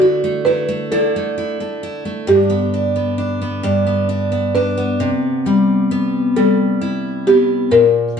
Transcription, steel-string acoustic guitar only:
Already playing: D3 A3
0.01 E4
0.24 A3
0.46 E4
0.69 A3
0.92 D3 E4
1.16 A3
1.38 E4
1.60 A3
1.83 E4
2.05 A3
2.27 G2 D4
2.50 B3
2.74 D4
2.96 B3
3.18 D4
3.42 B3
3.63 G2 D4
3.87 B3
4.09 D4
4.32 B3
4.55 D4
4.77 B3
5.00 C3
5.46 G3
5.91 B3
6.36 G3
6.81 E4
7.27 B3
7.71 A#2

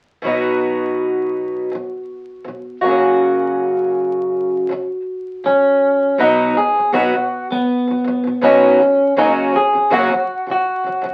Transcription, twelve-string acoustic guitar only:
0.22 B2 F#3 B3
0.26 D#4 F#4
1.72 B2 F#3
2.45 B2 F#3
2.81 F#3 A#3 C#4 F#4
2.86 F#2 C#3
4.69 F#2 C#3 F#3
5.44 F#2 C#3 F#3
6.18 B2 F#3 B3 D#4 F#4
6.55 B2 F#3
6.75 B2 F#3
6.93 B2 F#3 B3 D#4 F#4
7.13 B2 F#3
7.50 B2 F#3
7.88 B2 F#3
8.04 B2 F#3
8.24 B2 F#3
8.41 B2 F#3 B3 D#4 F#4
8.79 F#2 C#3 F#3
9.16 F#2 C#3 F#3 A#3 C#4 F#4
9.54 F#2 C#3 F#3
9.73 F#2 C#3 F#3
9.90 F#2 C#3 F#3 A#3 C#4 F#4
10.10 F#2 C#3 F#3
10.47 F#2 C#3 F#3
10.84 F#2 C#3 F#3
11.02 F#2 C#3 F#3

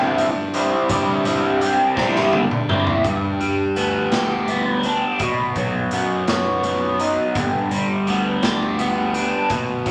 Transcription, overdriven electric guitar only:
Already playing: G3 C4 E4 G4
0.54 G3 C4 E4 G4
0.91 G3 C4 E4 G4
1.26 G3 C4 E4 G4
1.61 G3 C4 E4 G4
1.96 G3 C4 E4 G4
2.69 G3 C4 E4 G4
3.05 G2
3.41 G3
3.76 B3
4.13 G4
4.49 B3
4.85 D4
5.21 B2
5.57 F#3
5.93 B3
6.29 F#4
6.64 B3
7.00 D#4
7.36 G2
7.71 G3
8.08 B3
8.43 G4
8.79 B3
9.15 D4
9.51 B2
9.87 F#3

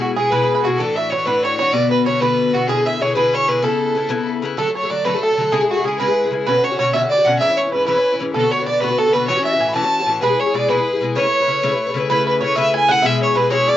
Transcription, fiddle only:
0.00 F#4
0.14 G#4
0.30 B4
0.62 F#4
0.77 A4
0.95 E5
1.10 C#5
1.25 B4
1.43 C#5
1.57 C#5
1.72 D5
1.91 B4
2.06 C#5
2.20 B4
2.53 F#4
2.67 G#4
2.86 E5
3.01 C#5
3.15 B4
3.34 C#5
3.48 B4
3.63 A4
4.58 A4
4.76 C#5
4.90 D5
5.04 B4
5.21 A4
5.52 G#4
5.70 F#4
5.84 G#4
5.99 B4
6.45 B4
6.63 C#5
6.78 C#5
6.93 E5
7.09 D5
7.24 F#5
7.39 E5
7.57 C#5
7.72 B4
7.86 B4
8.33 A4
8.51 C#5
8.65 D5
8.80 B4
8.98 A4
9.12 B4
9.27 C#5
9.44 E5
9.75 A5
10.22 B4
10.39 C#5
10.54 D5
10.68 B4
11.15 C#5
12.11 B4
12.29 B4
12.43 C#5
12.59 E5
12.75 G#5
12.91 F#5
13.06 E5
13.23 C#5
13.37 B4
13.51 C#5
13.68 D5

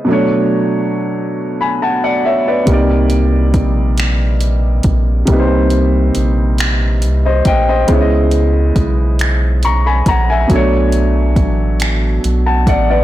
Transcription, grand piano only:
0.05 B2 F#3 A3
0.10 D4 C#5
1.61 G#5 B5
1.82 F#5 A5
2.04 D5 F#5
2.25 C#5 E5
2.48 B4 D5
2.65 C3 G3
2.69 A#3 D#4 D5
5.25 C3 G3 A#3
5.32 D#4 B4
5.40 C5
7.25 C5 D#5
7.47 D#5 G5
7.69 C5 D#5
7.87 C#3 G#3 B3
7.92 E4 C#5
8.01 D#5
9.65 A#5 C#6
9.86 G#5 B5
10.08 F#5 A#5
10.30 E5 G#5
10.47 B2 F#3 A3
10.53 D4 C#5
12.46 F#5 A5
12.68 D5 F#5
12.90 B4 D5

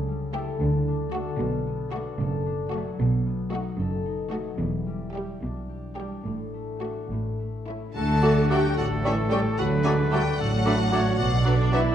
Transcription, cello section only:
Already playing: C#3
0.61 D3
1.40 B2
2.19 F#2
3.00 B2
3.79 F#2
4.60 E2
5.42 B2
6.26 A2
7.11 A2
7.95 D3
8.78 A2
9.59 D3
10.39 A2
11.19 B2

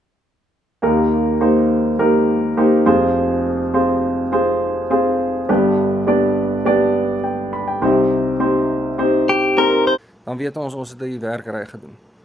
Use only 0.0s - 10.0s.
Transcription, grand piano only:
0.82 D#2 D#3 A#3 D#4 G4 A#4
1.41 A#3 D#4 G4 C5
1.99 A#3 D#4 G4 A#4
2.57 A#3 D#4 G4 C5
2.86 F1 F2 C4 F4 G#4 C5
3.74 C4 F4 G#4 C5
4.32 C4 F4 G#4 C5
4.90 C4 F4 G#4 C5
5.49 G1 G2 B3 D4 G4 B4
6.07 B3 D4 G4 D5
6.65 B3 D4 G4 D5
7.24 G5
7.53 B5
7.68 G5
7.82 C2 C3 C4 D#4 G4 C5
8.39 C4 D#4 G4 C5
8.98 C4 D#4 G4 C5
9.57 C4 D#4 G4 A#4

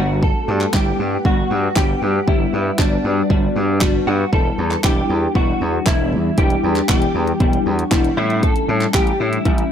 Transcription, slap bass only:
Already playing: G1
0.48 G2
0.74 G1
0.99 G2
1.25 G1
1.50 G2
1.76 G1
2.02 G2
2.28 G1
2.53 G2
2.79 G1
3.04 G2
3.30 G1
3.56 G2
3.82 G1
4.07 G2
4.33 E1
4.58 E2
4.84 E1
5.09 E2
5.35 E1
5.61 E2
5.87 E1
6.12 E2
6.38 E1
6.63 E2
6.89 E1
7.15 E2
7.40 E1
7.66 E2
7.92 E1
8.17 A2
8.68 A2
8.94 A1
9.20 A2
9.45 A1

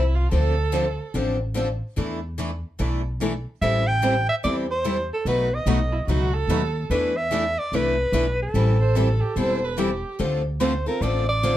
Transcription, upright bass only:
Already playing: C2
0.32 D2
1.14 A1
1.97 E2
2.79 B1
3.62 A1
4.44 E2
5.25 B1
5.66 B1
6.07 C#2
6.47 D#2
6.90 E2
7.72 C2
8.12 B1
8.54 A1
9.36 E1
10.20 D2
11.01 A1

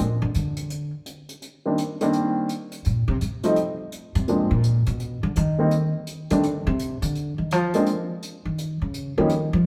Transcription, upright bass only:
0.00 A#2
0.22 D3
0.35 D3
2.86 A#2
3.08 C3
3.21 C3
4.15 C3
4.51 A#2
4.87 B2
5.23 D3
5.37 D#3
6.31 D3
6.67 C3
7.02 D3
7.38 D#3
7.52 F3
8.45 D#3
8.82 C#3
9.18 D#3
9.53 F3

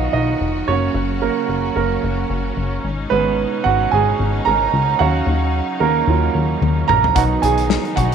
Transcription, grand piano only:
Already playing: F#3 B3 D#4 F4 F#4 D#5 F5 F#5
0.13 D#4 D#5
0.68 F#3 A#3 C#4 C#5
1.22 A#3 A#4
1.76 A#3 A#4
3.10 G#3 B3 B4
3.64 F#4 F#5
3.91 G#4 G#5
4.45 A#4 A#5
4.99 F#3 C#4 F#4 F5 F#5
5.80 A#3 A#4
6.08 F#3 C#4 F4
6.88 A#4 A#5
7.15 F#3 B3 D#4 F#4 F#5
7.42 G#4 G#5
7.96 F#4 F#5

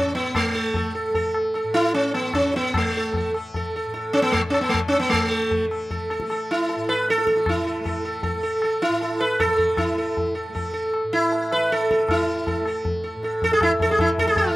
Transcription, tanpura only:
Already playing: A2 A3
0.00 E3
0.54 A3
1.10 A3
1.63 A2
2.20 E3
2.76 A3
3.31 A3
3.85 A2
4.40 E3
4.93 A3
5.11 E3
5.67 A3
6.22 A3
6.76 A2
7.29 E3
7.80 A3
8.36 A3
8.89 A2
9.41 E3
9.94 A3
10.49 A3
11.03 A2
11.56 E3
12.08 A3
12.61 A3
13.15 A2
13.69 E3
14.20 A3
14.38 E3

